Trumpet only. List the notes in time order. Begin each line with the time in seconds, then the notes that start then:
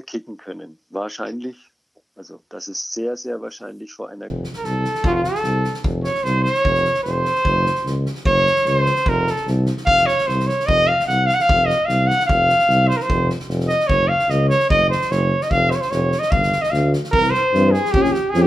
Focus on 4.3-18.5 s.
4.57 A#4
4.65 A4
5.06 F4 F#4
5.14 F4
5.22 A4
6.04 C#5
6.23 C5
6.43 C5
6.54 C#5
7.03 C5
8.27 C#5
8.67 C#5
8.78 C5
9.09 A#4
9.31 A4
9.86 F5
10.06 C#5
10.27 C5
10.47 C#5
10.67 D#5
10.88 F5
11.07 F#5
11.26 F5
11.34 F#5
11.41 F5
11.66 D#5
11.86 F5
12.07 F#5
12.26 F5
12.88 C5
12.97 A#4
13.02 C5
13.68 D#5
13.87 C#5
14.09 F5
14.30 D#5
14.49 C#5
14.70 D#5
14.90 C5
15.11 C#5
15.43 D#5
15.51 F5
15.70 C5
15.75 C#5
15.81 C5
15.91 C#5
16.19 D#5
16.31 F5
16.62 D#5
16.71 F5
17.12 A#4
17.30 C5
17.71 G#4
17.92 G4
18.02 G#4
18.12 G4
18.30 G#4
18.42 G4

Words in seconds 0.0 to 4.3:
kicken können. Wahrscheinlich also das ist sehr, sehr wahrscheinlich vor einer